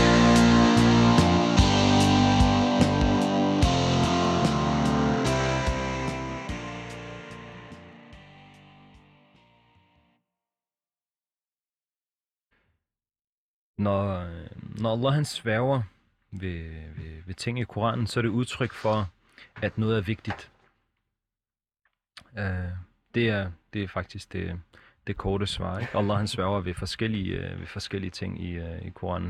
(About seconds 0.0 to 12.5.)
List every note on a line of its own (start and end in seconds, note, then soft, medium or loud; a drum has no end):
0.00 0.63 A#1 loud
0.00 1.56 A#2 medium
0.00 1.56 F3 medium
0.00 1.56 A#3 loud
0.00 1.56 D4 medium
0.00 3.58 D4 medium
0.00 1.56 F4 medium
0.00 1.57 F4 loud
0.00 1.56 A#4 medium
0.00 1.56 F5 medium
0.36 closed hi-hat loud
0.76 1.10 A#1 medium
0.76 snare soft
0.76 closed hi-hat medium
1.18 1.35 F2 medium
1.18 snare loud
1.18 closed hi-hat loud
1.56 2.60 G1 loud
1.56 3.59 G2 medium
1.56 3.60 D3 loud
1.56 3.60 G3 loud
1.56 3.60 B3 loud
1.56 3.60 D4 loud
1.56 3.59 G4 medium
1.56 3.59 B4 medium
1.56 3.59 G5 medium
1.56 kick loud
1.56 closed hi-hat medium
1.60 3.60 G4 loud
2.00 closed hi-hat loud
2.40 kick medium
2.40 closed hi-hat medium
2.79 3.14 G1 loud
2.79 snare loud
2.79 closed hi-hat loud
3.01 kick medium
3.22 closed hi-hat medium
3.62 4.04 F1 loud
3.62 5.23 F2 medium
3.62 5.23 C3 loud
3.62 5.23 F3 loud
3.62 5.23 A3 loud
3.62 6.45 C4 medium
3.62 5.24 C4 loud
3.62 5.24 F4 medium
3.62 5.24 F4 loud
3.62 5.24 A4 medium
3.62 5.23 F5 medium
3.62 kick loud
3.62 closed hi-hat loud
4.02 4.37 F2 medium
4.02 closed hi-hat medium
4.25 high conga medium
4.42 5.11 D2 loud
4.42 snare loud
4.42 closed hi-hat medium
4.85 closed hi-hat medium
4.85 low conga medium
5.24 5.59 C2 medium
5.24 6.45 C3 medium
5.24 6.45 E3 medium
5.24 6.46 G3 loud
5.24 6.46 C4 loud
5.24 6.46 E4 medium
5.24 6.46 E4 loud
5.24 6.46 G4 medium
5.24 6.46 E5 medium
5.24 closed hi-hat loud
5.67 6.34 C2 medium
5.67 kick medium
5.67 closed hi-hat medium
5.67 high conga medium
6.08 snare loud
6.08 closed hi-hat loud
6.29 high conga medium
6.47 7.17 A#1 loud
6.47 8.09 A#2 medium
6.47 8.09 D3 medium
6.47 8.09 A#3 medium
6.47 8.10 A#3 medium
6.47 10.11 D4 medium
6.47 8.09 F4 medium
6.47 9.30 D5 medium
6.47 kick loud
6.47 closed hi-hat medium
6.47 high conga medium
6.47 low conga medium
6.51 8.10 D4 medium
6.51 8.11 F4 loud
6.90 closed hi-hat loud
7.30 7.64 A#1 medium
7.30 closed hi-hat medium
7.52 high conga medium
7.52 low conga medium
7.70 7.87 F2 medium
7.70 snare loud
7.70 closed hi-hat medium
7.93 high conga medium
8.12 9.14 G1 loud
8.12 9.32 G2 loud
8.12 9.32 D3 loud
8.12 9.33 G3 medium
8.12 9.33 B3 medium
8.12 9.33 B3 loud
8.12 9.33 D4 loud
8.12 9.33 G4 medium
8.12 9.33 G4 loud
8.12 kick loud
8.12 closed hi-hat medium
8.12 low conga medium
8.54 closed hi-hat loud
8.94 kick medium
8.94 closed hi-hat medium
8.94 high conga medium
9.33 9.68 A#1 loud
9.33 10.14 A#2 medium
9.33 10.14 D3 loud
9.33 10.14 F3 medium
9.33 10.14 A#3 medium
9.33 10.14 A#3 loud
9.33 10.15 D4 loud
9.33 10.14 F4 medium
9.33 10.15 A#4 loud
9.33 10.15 D5 medium
9.33 snare medium
9.56 high conga medium
9.75 mid tom loud
9.75 low conga medium
9.96 floor tom medium
9.96 low conga medium